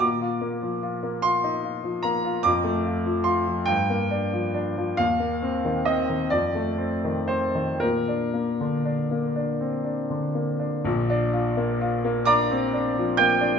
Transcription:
<<
  \new Staff \with { instrumentName = "Grand piano" } { \time 6/8 \key bes \major \tempo 4. = 44 d'''4. c'''4 bes''8 | d'''4 c'''8 g''4 r8 | f''4 ees''8 d''4 c''8 | bes'4. r4. |
r4. <d'' bes'' d'''>4 <g'' g'''>8 | }
  \new Staff \with { instrumentName = "Grand piano" } { \time 6/8 \key bes \major bes,16 f'16 bes16 f16 f'16 bes16 f'16 ees'16 f'16 f16 bes16 f'16 | f,16 a16 f'16 f16 f'16 f16 g,16 bes16 d'16 f16 d'16 f16 | ees,16 bes16 c'16 ees16 c'16 ees16 f,16 a16 c'16 ees16 c'16 ees16 | bes,16 d'16 bes16 d16 d'16 bes16 d'16 c'16 d'16 d16 bes16 d'16 |
<bes,, bes,>16 d'16 f'16 bes16 f'16 bes16 d'16 c'16 d'16 f16 bes16 d'16 | }
>>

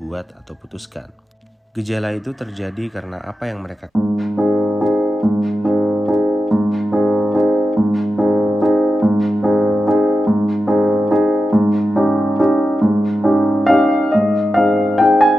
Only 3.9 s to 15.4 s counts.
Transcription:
\new Staff \with { instrumentName = "Grand piano" } { \time 3/4 \key aes \major \tempo 4 = 141 << { r2. | r2. | r2. | r2. |
r2. | r2. | r2. | r2 f''4 |
ees''4 f''4 g''8 aes''8 | } \\ { aes,4 <c' ees' aes'>4 <c' ees' aes'>4 | aes,4 <c' ees' aes'>4 <c' ees' aes'>4 | aes,4 <c' ees' aes'>4 <c' ees' aes'>4 | aes,4 <c' ees' aes'>4 <c' ees' aes'>4 |
aes,4 <c' ees' aes'>4 <c' ees' aes'>4 | aes,4 <c' ees' aes'>4 <c' ees' aes'>4 | aes,4 <des' ees' g'>4 <des' ees' g'>4 | aes,4 <des' ees' g'>4 <des' ees' g'>4 |
aes,4 <c' ees' aes'>4 <c' ees' aes'>4 | } >> }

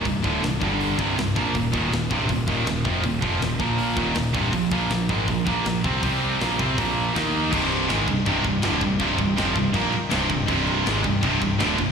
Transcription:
<<
  \new Staff \with { instrumentName = "Analog synth pad" } { \clef bass \time 4/4 \key c \minor \tempo 4 = 161 r1 | r1 | r1 | r1 |
r1 | <c ees g ees' g'>1~ | <c ees g ees' g'>1~ | <c ees g ees' g'>1 | }
  \new Staff \with { instrumentName = "Distorted electric guitar" } { \clef bass \time 4/4 \key c \minor <c, g,>8 <d, a, d>8 <c, g,>8 <g, d g>4 <c, g, c>8 <c, g,>8 <bes, f bes>8 | <ees, bes,>8 <ees, bes, ees>8 <ees, bes,>8 <c, g, c>8 <ees, bes,>8 <ees, bes, ees>8 <ees, bes,>8 <f, c f>8 | <ees, bes,>8 <f, c f>8 <ees, bes,>8 <bes, f bes>4 <ees, bes, ees>8 <ees, bes,>8 <c, g, c>8 | <bes, f>8 <bes, f bes>8 <bes, f>8 <aes, ees aes>8 <bes, f>8 <bes, f bes>8 <bes, f>8 <c g c'>8 |
<c g c'>4 <bes, f bes>8 <c g c'>8 <bes, f bes>4 <ees bes ees'>4 | <c, g, c>4 <aes, ees aes>8 <c, g,>8 <c, g, c>8 <c, g,>8 <d, a, d>8 <c, g,>8 | <c, g, c>8 <c, g,>8 <f, c f>8 <c, g,>8 <bes, f bes>8 r8 <c, g, c>8 <c, g,>8 | <c, g, c>4 <aes, ees aes>8 <c, g,>8 <c, g, c>8 <c, g,>8 <d, a, d>8 <c, g,>8 | }
  \new Staff \with { instrumentName = "Distorted electric guitar" } { \clef bass \time 4/4 \key c \minor <c, g,>8 <d, a, d>8 <c, g,>8 <g, d g>4 <c, g, c>8 <c, g,>8 <bes, f bes>8 | <ees, bes,>8 <ees, bes, ees>8 <ees, bes,>8 <c, g, c>8 <ees, bes,>8 <ees, bes, ees>8 <ees, bes,>8 <f, c f>8 | <ees, bes,>8 <f, c f>8 <ees, bes,>8 <bes, f bes>4 <ees, bes, ees>8 <ees, bes,>8 <c, g, c>8 | <bes, f>8 <bes, f bes>8 <bes, f>8 <aes, ees aes>8 <bes, f>8 <bes, f bes>8 <bes, f>8 <c g c'>8 |
<c g c'>4 <bes, f bes>8 <c g c'>8 <bes, f bes>4 <ees bes ees'>4 | <c, g, c>4 <aes, ees aes>8 <c, g,>8 <c, g, c>8 <c, g,>8 <d, a, d>8 <c, g,>8 | <c, g, c>8 <c, g,>8 <f, c f>8 <c, g,>8 <bes, f bes>8 r8 <c, g, c>8 <c, g,>8 | <c, g, c>4 <aes, ees aes>8 <c, g,>8 <c, g, c>8 <c, g,>8 <d, a, d>8 <c, g,>8 | }
  \new Staff \with { instrumentName = "Distorted electric guitar" } { \clef bass \time 4/4 \key c \minor r1 | r1 | r1 | r1 |
r1 | <c, g, c>4 <aes, ees aes>8 <c, g,>8 <c, g, c>8 <c, g,>8 <d, a, d>8 <c, g,>8 | <c, g, c>8 <c, g,>8 <f, c f>8 <c, g,>8 <bes, f bes>8 r8 <c, g, c>8 <c, g,>8 | <c, g, c>4 <aes, ees aes>8 <c, g,>8 <c, g, c>8 <c, g,>8 <d, a, d>8 <c, g,>8 | }
  \new Staff \with { instrumentName = "Picked electric bass" } { \clef bass \time 4/4 \key c \minor c,,8 d,,8 c,,8 g,,4 c,,8 c,,8 bes,,8 | ees,,8 ees,,8 ees,,8 c,,8 ees,,8 ees,,8 ees,,8 f,,8 | ees,,8 f,,8 ees,,8 bes,,4 ees,,8 ees,,8 c,,8 | bes,,8 bes,,8 bes,,8 aes,,8 bes,,8 bes,,8 bes,,8 c,8 |
c,4 bes,,8 c,8 bes,,4 ees,4 | c,,4 aes,,8 c,,8 c,,8 c,,8 d,,8 c,,8 | c,,8 c,,8 f,,8 c,,8 bes,,8 r8 c,,8 c,,8 | c,,4 aes,,8 c,,8 c,,8 c,,8 d,,8 c,,8 | }
  \new DrumStaff \with { instrumentName = "Drums" } \drummode { \time 4/4 <hho bd>8 bd8 <hho sn>8 bd8 hho8 bd8 <hho sn>8 bd8 | <hho bd>8 bd8 <hho sn>8 bd8 <hho bd>8 bd8 <hho sn>8 bd8 | <hho bd>8 bd8 <hho sn>8 bd8 hho8 bd8 <hho sn>8 bd8 | <hho bd>8 bd8 <hho sn>8 bd8 <hho bd>8 bd8 <hho sn>8 bd8 |
<hho bd>4 <hho sn>8 bd8 <hho bd>4 <hho sn>4 | <cymc bd>8 cymc8 <cymc sn>8 <cymc bd>8 <cymc bd>8 <cymc bd>8 <cymc sn>8 <cymc bd>8 | <cymc bd>8 <cymc bd>8 <cymc sn>8 <cymc bd>8 <cymc bd>8 cymc8 <cymc sn>8 <cymc bd>8 | <cymc bd>8 cymc8 <cymc sn>8 <cymc bd>8 <cymc bd>8 <cymc bd>8 <cymc sn>8 <cymc bd>8 | }
>>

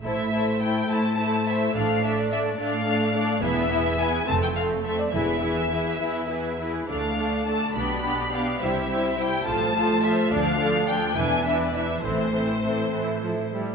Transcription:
<<
  \new Staff \with { instrumentName = "Violin section" } { \time 6/8 \key a \minor \tempo 4. = 70 e''4 g''8 a''4 e''8 | f''8 e''16 d''16 e''8 f''4. | e''4 gis''8 a''16 g''16 f''8 e''16 d''16 | e''2~ e''8 r8 |
f''4 a''8 b''4 f''8 | e''4 g''8 a''4 e''8 | f''4 g''8 gis''8 e''16 d''16 e''8 | c''2~ c''8 r8 | }
  \new Staff \with { instrumentName = "Violin section" } { \time 6/8 \key a \minor <a' c''>8 <a' c''>8 <a' c''>8 <a' c''>8 <a' c''>8 <a' c''>8 | <a' d''>8 <a' d''>8 <a' d''>8 <a' d''>8 <a' d''>8 <a' d''>8 | <gis' b'>8 <gis' b'>8 <gis' b'>8 a'8 a'8 a'8 | <gis' b'>8 <gis' b'>8 <gis' b'>8 <gis' b'>8 <gis' b'>8 <gis' b'>8 |
<a' d''>8 <a' d''>8 <a' d''>8 <g' d''>8 <g' d''>8 <g' d''>8 | <g' c''>8 <g' c''>8 <g' c''>8 <a' c''>8 <a' c''>8 <a' c''>8 | <a' d''>8 <a' d''>8 <a' d''>8 <e' b'>8 <e' b'>8 <e' b'>8 | <e' a'>8 <e' a'>8 <e' a'>8 <e' a'>8 <e' a'>8 <e' a'>8 | }
  \new Staff \with { instrumentName = "Viola section" } { \time 6/8 \key a \minor <a e'>8 <a e'>8 <a e'>8 <a e'>8 <a e'>8 <a e'>8 | <a d'>8 <a d'>8 <a d'>8 <a d'>8 <a d'>8 <a d'>8 | <b e'>8 <b e'>8 <b e'>8 <a c'>8 <a c'>8 <a c'>8 | <e e'>8 <e e'>8 <e e'>8 <e e'>8 <e e'>8 <e e'>8 |
<a d'>8 <a d'>8 <a d'>8 <b d'>8 <b d'>8 <b d'>8 | <g e'>8 <g e'>8 <g e'>8 <f f'>8 <f f'>8 <f f'>8 | <f d'>8 <f d'>8 <f d'>8 <e d'>8 <e d'>8 <e d'>8 | <e c'>8 <e c'>8 <e c'>8 e8 f8 g8 | }
  \new Staff \with { instrumentName = "Cello section" } { \clef bass \time 6/8 \key a \minor a,4. a,4. | a,4. a,4. | e,4. f,4. | e,4. e,4. |
d,4. b,4. | c4. a,4. | d,4. e,4. | a,4. a,4. | }
  \new Staff \with { instrumentName = "Double bass section" } { \clef bass \time 6/8 \key a \minor a,,4 r2 | a,,4 r2 | e,,4 r8 f,,4 r8 | e,,4 r2 |
d,4 r8 b,,4 r8 | c,4 r8 a,,4 r8 | d,4 r8 e,,4 r8 | a,,4 r2 | }
>>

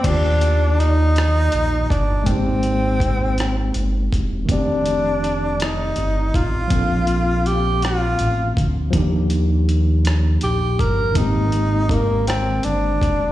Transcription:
<<
  \new Staff \with { instrumentName = "Clean electric guitar" } { \time 6/8 \key ees \lydian \tempo 4. = 54 d''16 r2 r8. | r2. | r2. | r2. |
r2. | r2. | }
  \new Staff \with { instrumentName = "Tenor saxophone" } { \time 6/8 \key ees \lydian d'4 ees'4. d'8 | c'2~ c'8 r8 | d'4. ees'4 f'8~ | f'4 g'8 f'4 r8 |
r2 g'8 bes'8 | ees'4 bes8 c'8 d'4 | }
  \new Staff \with { instrumentName = "Tine electric piano" } { \time 6/8 \key ees \lydian <ees bes f' g' d''>2. | <aes bes c' ees' g'>2. | <ees a c' g' d''>2. | <f bes c' d' a'>2. |
<f bes d' ees' g'>2. | <ees aes bes c' g'>2. | }
  \new Staff \with { instrumentName = "Analog synth bass" } { \clef bass \time 6/8 \key ees \lydian ees,2 bes,,8 g,,8 | aes,,2 g,,8 e,,8 | f,,2 g,,8 a,,8 | bes,,2 a,,8 d,8 |
ees,2 bes,,8 g,,8 | aes,,2 g,,8 e,,8 | }
  \new DrumStaff \with { instrumentName = "Drums" } \drummode { \time 6/8 <cymc hh bd>8 hh8 hh8 <hh ss>8 hh8 <hh bd>8 | <hh bd>8 hh8 <hh bd>8 <hh ss>8 hh8 <hh bd>8 | <hh bd>8 hh8 hh8 <hh ss>8 hh8 <hh bd>8 | <hh bd>8 hh8 hh8 <hh ss>8 hh8 <hh bd>8 |
<hh bd>8 hh8 hh8 <hh ss>8 hh8 <hh bd>8 | <hh bd>8 hh8 <hh bd>8 <hh ss>8 hh8 <hh bd>8 | }
>>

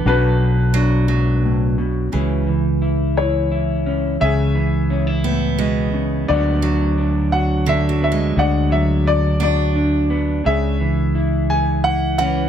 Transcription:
<<
  \new Staff \with { instrumentName = "Grand piano" } { \time 6/8 \key cis \phrygian \tempo 4. = 58 << { b'2~ b'8 r8 | r4. cis''4. | e''2 r4 | d''4. fis''8 e''8 e''8 |
fis''8 e''8 d''8 d''4 r8 | e''4. gis''8 fis''8 fis''8 | } \\ { <d' fis'>2~ <d' fis'>8 r8 | r4. e'4. | gis'2 r4 | fis'4. r4. |
d''4. r4. | gis'4. r4. | } >> }
  \new Staff \with { instrumentName = "Clean electric guitar" } { \time 6/8 \key cis \phrygian << { a'4 d'2 | gis'4 e'8 gis'8 e'8 cis'8 | gis'4 cis'16 e'4.~ e'16 | <fis b d' fis'>4 d'8 fis'8 d'8 b8 |
fis'4 d'8 fis'8 d'8 b8 | gis'4 e'8 gis'8 e'8 cis'8 | } \\ { b,4. gis,8 a,8 b,8 | cis8 e2~ e8 | cis8 e4 a,8 b,8 cis8 | d8 fis2~ fis8 |
d8 fis2~ fis8 | cis8 e2~ e8 | } >> }
  \new Staff \with { instrumentName = "Steel-string acoustic guitar" } { \clef bass \time 6/8 \key cis \phrygian b8 r8 fis8 fis4. | e2~ e8 r8 | r4. b8 gis4~ | gis8 fis4. d16 fis16 gis8~ |
gis4. d'4.~ | d'8 r2 e8 | }
  \new Staff \with { instrumentName = "Fretless electric bass" } { \clef bass \time 6/8 \key cis \phrygian b,,2. | cis,2. | cis,2. | d,2. |
d,2. | cis,2. | }
>>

